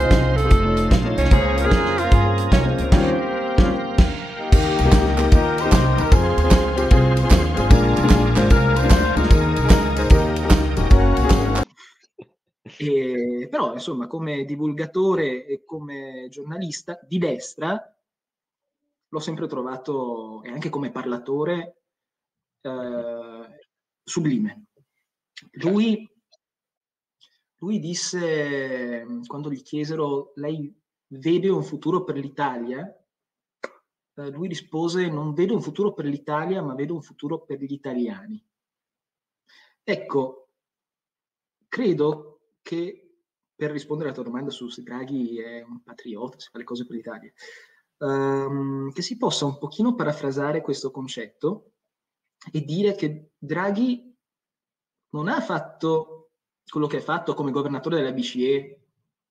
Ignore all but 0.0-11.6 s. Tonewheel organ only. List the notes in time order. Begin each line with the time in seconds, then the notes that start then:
Already playing: C5 D#5 F5 C6
0.51 A5
1.31 A#4 G#5 A#5
2.93 F5 G5
4.52 A#4 D#5 G5
6.13 G#4 C5 F5 C6
7.70 A#4 D5 G#5
9.30 D#5
10.12 A#4 G5
10.92 C#4 A#4 F#5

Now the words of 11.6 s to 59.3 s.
e, però, insomma, come divulgatore e come giornalista di destra, l'ho sempre trovato, e anche come parlatore, eh, sublime. Lui, lui disse, quando gli chiesero, lei vede un futuro per l'Italia? Eh, lui rispose non vedo un futuro per l'Italia, ma vedo un futuro per gli italiani. Ecco, credo che per rispondere alla tua domanda su se Draghi è un patriota, se fa le cose per l'Italia, ehm, che si possa un pochino parafrasare questo concetto e dire che Draghi non ha fatto quello che ha fatto come governatore della BCE,